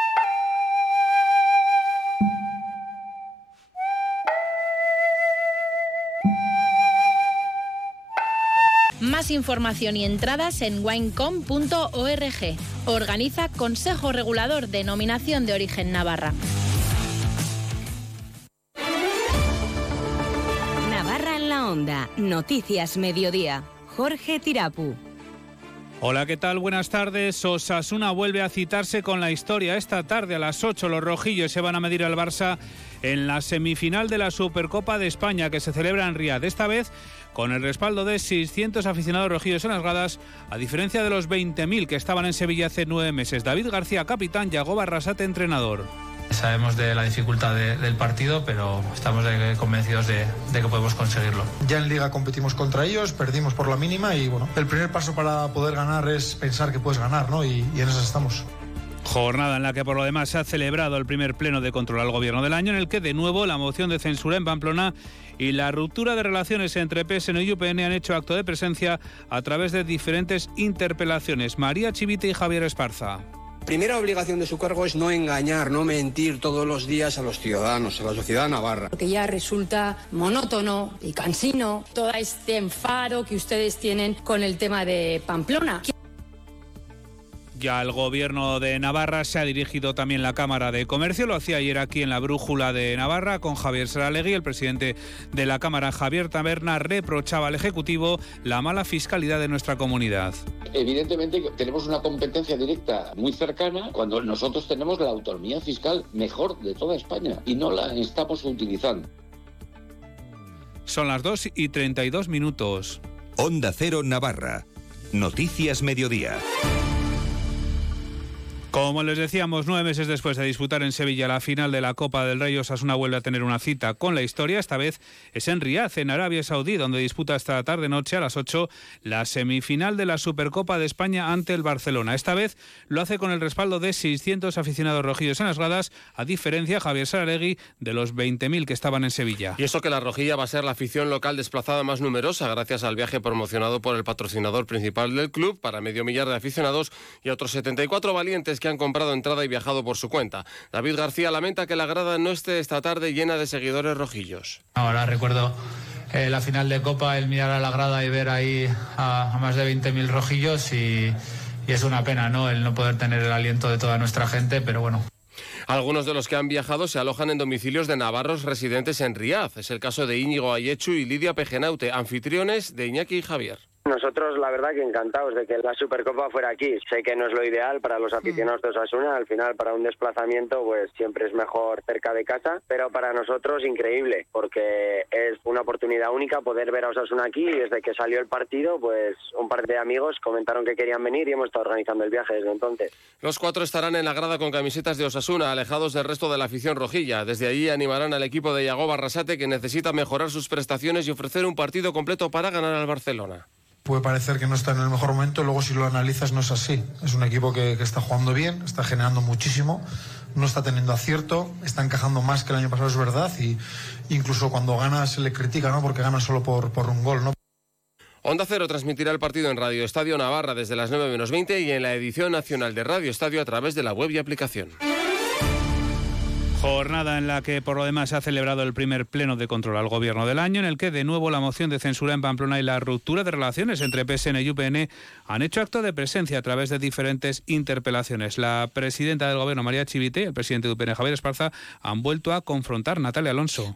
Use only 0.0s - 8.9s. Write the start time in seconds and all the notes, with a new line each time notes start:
Already playing: A5
0.17 taiko rim
0.24 G5
2.21 taiko high
3.76 G5
4.26 E5, taiko rim
6.22 G5, taiko high
8.10 A5
8.17 taiko rim